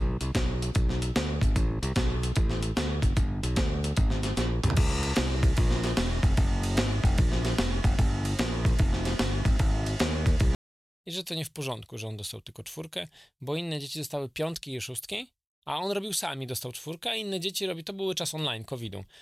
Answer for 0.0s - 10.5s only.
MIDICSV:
0, 0, Header, 1, 3, 480
1, 0, Start_track
1, 0, Tempo, 402145
1, 1857, Time_signature, 4, 2, 24, 8
1, 12591, End_track
2, 0, Start_track
2, 0, Title_t, "Fingered electric bass"
2, 0, Program_c, 0, 33
2, 0, Note_on_c, 0, 35, 95
2, 201, Note_off_c, 0, 35, 0
2, 248, Note_on_c, 0, 36, 89
2, 391, Note_off_c, 0, 36, 0
2, 414, Note_on_c, 0, 35, 94
2, 824, Note_off_c, 0, 35, 0
2, 904, Note_on_c, 0, 35, 92
2, 1309, Note_off_c, 0, 35, 0
2, 1382, Note_on_c, 0, 38, 88
2, 1645, Note_off_c, 0, 38, 0
2, 1690, Note_on_c, 0, 32, 87
2, 1832, Note_off_c, 0, 32, 0
2, 1862, Note_on_c, 0, 33, 102
2, 2126, Note_off_c, 0, 33, 0
2, 2176, Note_on_c, 0, 36, 92
2, 2316, Note_off_c, 0, 36, 0
2, 2339, Note_on_c, 0, 35, 100
2, 2746, Note_off_c, 0, 35, 0
2, 2824, Note_on_c, 0, 33, 98
2, 3229, Note_off_c, 0, 33, 0
2, 3300, Note_on_c, 0, 38, 88
2, 3564, Note_off_c, 0, 38, 0
2, 3608, Note_on_c, 0, 30, 90
2, 3751, Note_off_c, 0, 30, 0
2, 3783, Note_on_c, 0, 31, 101
2, 4046, Note_off_c, 0, 31, 0
2, 4094, Note_on_c, 0, 35, 92
2, 4234, Note_off_c, 0, 35, 0
2, 4261, Note_on_c, 0, 38, 97
2, 4666, Note_off_c, 0, 38, 0
2, 4744, Note_on_c, 0, 32, 107
2, 5148, Note_off_c, 0, 32, 0
2, 5214, Note_on_c, 0, 34, 99
2, 5479, Note_off_c, 0, 34, 0
2, 5532, Note_on_c, 0, 36, 98
2, 5672, Note_off_c, 0, 36, 0
2, 5694, Note_on_c, 0, 37, 98
2, 6101, Note_off_c, 0, 37, 0
2, 6181, Note_on_c, 0, 36, 91
2, 6585, Note_off_c, 0, 36, 0
2, 6656, Note_on_c, 0, 34, 97
2, 7062, Note_off_c, 0, 34, 0
2, 7130, Note_on_c, 0, 28, 96
2, 7396, Note_off_c, 0, 28, 0
2, 7438, Note_on_c, 0, 29, 93
2, 7583, Note_off_c, 0, 29, 0
2, 7611, Note_on_c, 0, 30, 107
2, 8085, Note_off_c, 0, 30, 0
2, 8085, Note_on_c, 0, 32, 95
2, 8353, Note_off_c, 0, 32, 0
2, 8399, Note_on_c, 0, 29, 94
2, 8544, Note_off_c, 0, 29, 0
2, 8579, Note_on_c, 0, 34, 93
2, 8984, Note_off_c, 0, 34, 0
2, 9056, Note_on_c, 0, 29, 94
2, 9320, Note_off_c, 0, 29, 0
2, 9360, Note_on_c, 0, 30, 99
2, 9504, Note_off_c, 0, 30, 0
2, 9534, Note_on_c, 0, 31, 109
2, 9941, Note_off_c, 0, 31, 0
2, 10014, Note_on_c, 0, 34, 101
2, 10422, Note_off_c, 0, 34, 0
2, 10501, Note_on_c, 0, 29, 106
2, 10907, Note_off_c, 0, 29, 0
2, 10975, Note_on_c, 0, 31, 95
2, 11241, Note_off_c, 0, 31, 0
2, 11282, Note_on_c, 0, 32, 90
2, 11427, Note_off_c, 0, 32, 0
2, 11452, Note_on_c, 0, 32, 115
2, 11863, Note_off_c, 0, 32, 0
2, 11937, Note_on_c, 0, 39, 94
2, 12347, Note_off_c, 0, 39, 0
2, 12421, Note_on_c, 0, 36, 102
2, 12591, Note_off_c, 0, 36, 0
2, 12591, End_track
3, 0, Start_track
3, 0, Title_t, "Drums"
3, 247, Note_on_c, 9, 42, 76
3, 366, Note_off_c, 9, 42, 0
3, 414, Note_on_c, 9, 42, 90
3, 415, Note_on_c, 9, 36, 94
3, 423, Note_on_c, 9, 38, 104
3, 533, Note_off_c, 9, 42, 0
3, 534, Note_off_c, 9, 36, 0
3, 542, Note_off_c, 9, 38, 0
3, 745, Note_on_c, 9, 42, 71
3, 864, Note_off_c, 9, 42, 0
3, 894, Note_on_c, 9, 42, 94
3, 903, Note_on_c, 9, 36, 127
3, 1014, Note_off_c, 9, 42, 0
3, 1023, Note_off_c, 9, 36, 0
3, 1066, Note_on_c, 9, 38, 32
3, 1185, Note_off_c, 9, 38, 0
3, 1218, Note_on_c, 9, 42, 72
3, 1337, Note_off_c, 9, 42, 0
3, 1383, Note_on_c, 9, 38, 115
3, 1383, Note_on_c, 9, 42, 85
3, 1502, Note_off_c, 9, 38, 0
3, 1503, Note_off_c, 9, 42, 0
3, 1689, Note_on_c, 9, 36, 100
3, 1703, Note_on_c, 9, 42, 74
3, 1808, Note_off_c, 9, 36, 0
3, 1823, Note_off_c, 9, 42, 0
3, 1861, Note_on_c, 9, 36, 117
3, 1861, Note_on_c, 9, 42, 95
3, 1980, Note_off_c, 9, 36, 0
3, 1981, Note_off_c, 9, 42, 0
3, 2182, Note_on_c, 9, 42, 75
3, 2301, Note_off_c, 9, 42, 0
3, 2336, Note_on_c, 9, 42, 88
3, 2340, Note_on_c, 9, 36, 96
3, 2346, Note_on_c, 9, 38, 108
3, 2456, Note_off_c, 9, 42, 0
3, 2459, Note_off_c, 9, 36, 0
3, 2465, Note_off_c, 9, 38, 0
3, 2667, Note_on_c, 9, 42, 70
3, 2786, Note_off_c, 9, 42, 0
3, 2812, Note_on_c, 9, 42, 93
3, 2824, Note_on_c, 9, 36, 117
3, 2931, Note_off_c, 9, 42, 0
3, 2944, Note_off_c, 9, 36, 0
3, 2979, Note_on_c, 9, 38, 35
3, 3099, Note_off_c, 9, 38, 0
3, 3133, Note_on_c, 9, 42, 67
3, 3253, Note_off_c, 9, 42, 0
3, 3305, Note_on_c, 9, 38, 108
3, 3305, Note_on_c, 9, 42, 94
3, 3424, Note_off_c, 9, 38, 0
3, 3425, Note_off_c, 9, 42, 0
3, 3609, Note_on_c, 9, 36, 94
3, 3615, Note_on_c, 9, 42, 72
3, 3728, Note_off_c, 9, 36, 0
3, 3735, Note_off_c, 9, 42, 0
3, 3779, Note_on_c, 9, 42, 94
3, 3781, Note_on_c, 9, 36, 124
3, 3898, Note_off_c, 9, 42, 0
3, 3900, Note_off_c, 9, 36, 0
3, 4100, Note_on_c, 9, 42, 75
3, 4219, Note_off_c, 9, 42, 0
3, 4253, Note_on_c, 9, 42, 90
3, 4259, Note_on_c, 9, 36, 95
3, 4262, Note_on_c, 9, 38, 113
3, 4373, Note_off_c, 9, 42, 0
3, 4378, Note_off_c, 9, 36, 0
3, 4382, Note_off_c, 9, 38, 0
3, 4585, Note_on_c, 9, 42, 74
3, 4704, Note_off_c, 9, 42, 0
3, 4733, Note_on_c, 9, 42, 96
3, 4743, Note_on_c, 9, 36, 118
3, 4852, Note_off_c, 9, 42, 0
3, 4863, Note_off_c, 9, 36, 0
3, 4896, Note_on_c, 9, 38, 33
3, 5016, Note_off_c, 9, 38, 0
3, 5053, Note_on_c, 9, 42, 67
3, 5054, Note_on_c, 9, 38, 38
3, 5172, Note_off_c, 9, 42, 0
3, 5173, Note_off_c, 9, 38, 0
3, 5218, Note_on_c, 9, 42, 86
3, 5220, Note_on_c, 9, 38, 56
3, 5337, Note_off_c, 9, 42, 0
3, 5339, Note_off_c, 9, 38, 0
3, 5532, Note_on_c, 9, 45, 96
3, 5534, Note_on_c, 9, 42, 74
3, 5611, Note_on_c, 9, 43, 95
3, 5652, Note_off_c, 9, 45, 0
3, 5653, Note_off_c, 9, 42, 0
3, 5688, Note_on_c, 9, 51, 89
3, 5689, Note_on_c, 9, 49, 110
3, 5695, Note_on_c, 9, 36, 127
3, 5730, Note_off_c, 9, 43, 0
3, 5807, Note_off_c, 9, 51, 0
3, 5808, Note_off_c, 9, 49, 0
3, 5815, Note_off_c, 9, 36, 0
3, 6002, Note_on_c, 9, 51, 69
3, 6121, Note_off_c, 9, 51, 0
3, 6157, Note_on_c, 9, 51, 78
3, 6166, Note_on_c, 9, 38, 123
3, 6277, Note_off_c, 9, 51, 0
3, 6286, Note_off_c, 9, 38, 0
3, 6481, Note_on_c, 9, 36, 94
3, 6486, Note_on_c, 9, 51, 64
3, 6600, Note_off_c, 9, 36, 0
3, 6606, Note_off_c, 9, 51, 0
3, 6644, Note_on_c, 9, 51, 82
3, 6657, Note_on_c, 9, 36, 127
3, 6764, Note_off_c, 9, 51, 0
3, 6776, Note_off_c, 9, 36, 0
3, 6810, Note_on_c, 9, 38, 35
3, 6930, Note_off_c, 9, 38, 0
3, 6965, Note_on_c, 9, 51, 55
3, 6966, Note_on_c, 9, 38, 44
3, 7084, Note_off_c, 9, 51, 0
3, 7085, Note_off_c, 9, 38, 0
3, 7126, Note_on_c, 9, 38, 122
3, 7126, Note_on_c, 9, 51, 79
3, 7245, Note_off_c, 9, 38, 0
3, 7246, Note_off_c, 9, 51, 0
3, 7437, Note_on_c, 9, 36, 99
3, 7444, Note_on_c, 9, 51, 59
3, 7556, Note_off_c, 9, 36, 0
3, 7564, Note_off_c, 9, 51, 0
3, 7606, Note_on_c, 9, 51, 85
3, 7610, Note_on_c, 9, 36, 121
3, 7725, Note_off_c, 9, 51, 0
3, 7729, Note_off_c, 9, 36, 0
3, 7919, Note_on_c, 9, 51, 69
3, 8038, Note_off_c, 9, 51, 0
3, 8080, Note_on_c, 9, 51, 79
3, 8089, Note_on_c, 9, 38, 115
3, 8199, Note_off_c, 9, 51, 0
3, 8209, Note_off_c, 9, 38, 0
3, 8398, Note_on_c, 9, 36, 98
3, 8414, Note_on_c, 9, 51, 63
3, 8518, Note_off_c, 9, 36, 0
3, 8533, Note_off_c, 9, 51, 0
3, 8567, Note_on_c, 9, 51, 79
3, 8576, Note_on_c, 9, 36, 127
3, 8686, Note_off_c, 9, 51, 0
3, 8695, Note_off_c, 9, 36, 0
3, 8733, Note_on_c, 9, 38, 36
3, 8853, Note_off_c, 9, 38, 0
3, 8888, Note_on_c, 9, 51, 59
3, 8889, Note_on_c, 9, 38, 39
3, 9007, Note_off_c, 9, 51, 0
3, 9009, Note_off_c, 9, 38, 0
3, 9053, Note_on_c, 9, 38, 117
3, 9053, Note_on_c, 9, 51, 77
3, 9172, Note_off_c, 9, 38, 0
3, 9173, Note_off_c, 9, 51, 0
3, 9360, Note_on_c, 9, 36, 98
3, 9366, Note_on_c, 9, 51, 63
3, 9479, Note_off_c, 9, 36, 0
3, 9485, Note_off_c, 9, 51, 0
3, 9533, Note_on_c, 9, 36, 127
3, 9533, Note_on_c, 9, 51, 82
3, 9652, Note_off_c, 9, 36, 0
3, 9653, Note_off_c, 9, 51, 0
3, 9848, Note_on_c, 9, 51, 65
3, 9967, Note_off_c, 9, 51, 0
3, 10011, Note_on_c, 9, 51, 77
3, 10020, Note_on_c, 9, 38, 117
3, 10130, Note_off_c, 9, 51, 0
3, 10139, Note_off_c, 9, 38, 0
3, 10325, Note_on_c, 9, 36, 97
3, 10338, Note_on_c, 9, 51, 59
3, 10444, Note_off_c, 9, 36, 0
3, 10458, Note_off_c, 9, 51, 0
3, 10487, Note_on_c, 9, 51, 80
3, 10498, Note_on_c, 9, 36, 127
3, 10606, Note_off_c, 9, 51, 0
3, 10618, Note_off_c, 9, 36, 0
3, 10656, Note_on_c, 9, 38, 34
3, 10775, Note_off_c, 9, 38, 0
3, 10806, Note_on_c, 9, 51, 59
3, 10807, Note_on_c, 9, 38, 40
3, 10925, Note_off_c, 9, 51, 0
3, 10926, Note_off_c, 9, 38, 0
3, 10973, Note_on_c, 9, 38, 127
3, 10974, Note_on_c, 9, 51, 78
3, 11092, Note_off_c, 9, 38, 0
3, 11093, Note_off_c, 9, 51, 0
3, 11282, Note_on_c, 9, 36, 104
3, 11288, Note_on_c, 9, 51, 63
3, 11401, Note_off_c, 9, 36, 0
3, 11408, Note_off_c, 9, 51, 0
3, 11450, Note_on_c, 9, 51, 85
3, 11454, Note_on_c, 9, 36, 127
3, 11569, Note_off_c, 9, 51, 0
3, 11574, Note_off_c, 9, 36, 0
3, 11774, Note_on_c, 9, 51, 63
3, 11893, Note_off_c, 9, 51, 0
3, 11930, Note_on_c, 9, 51, 79
3, 11939, Note_on_c, 9, 38, 112
3, 12049, Note_off_c, 9, 51, 0
3, 12058, Note_off_c, 9, 38, 0
3, 12245, Note_on_c, 9, 36, 95
3, 12253, Note_on_c, 9, 51, 60
3, 12364, Note_off_c, 9, 36, 0
3, 12372, Note_off_c, 9, 51, 0
3, 12410, Note_on_c, 9, 51, 79
3, 12420, Note_on_c, 9, 36, 127
3, 12529, Note_off_c, 9, 51, 0
3, 12539, Note_off_c, 9, 36, 0
3, 12591, End_track
0, 0, End_of_file